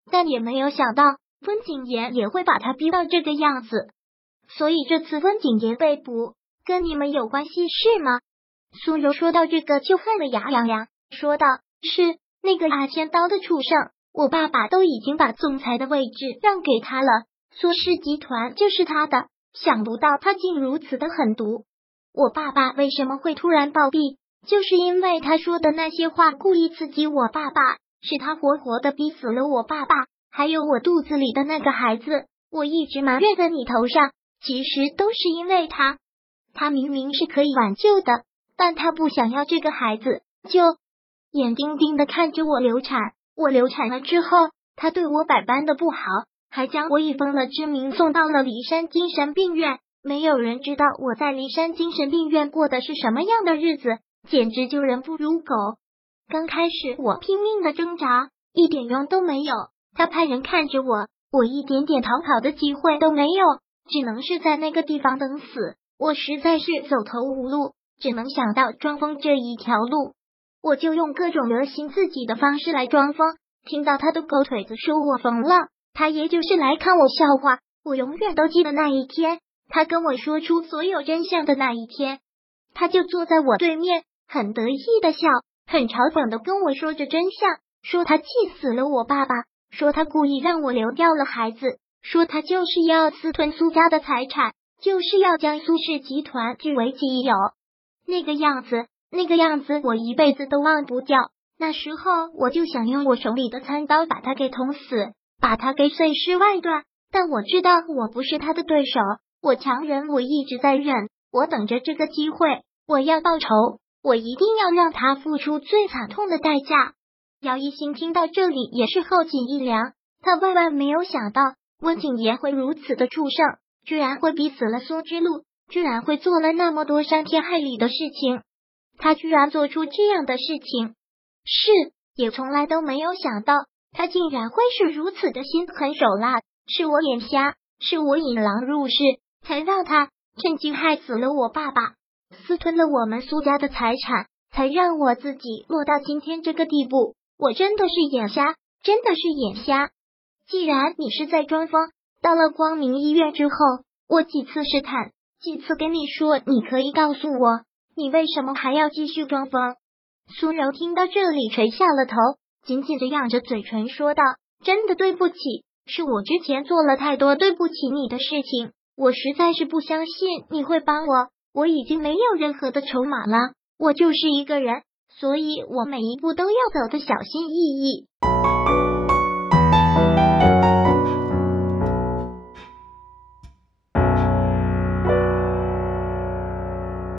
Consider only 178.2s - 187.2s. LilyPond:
<<
  \new Staff \with { instrumentName = "Grand piano" } { \time 3/4 \key b \minor \tempo 4 = 116 b''8 cis'''8 d'''4 cis'''4 | b''8 a''4 g''8 fis''8 ais''8 | b''2.~ | b''2 r4 |
r2 <fis' b' d''>4~ | <fis' b' d''>2. | }
  \new Staff \with { instrumentName = "Grand piano" } { \clef bass \time 3/4 \key b \minor b,,4 <fis d' b'>2 | e,4 <g e' b'>4 <fis, fis cis' ais'>4 | <b, d' b'>4 fis,4 b,,4 | r2. |
<b,, fis,>2.~ | <b,, fis,>2. | }
>>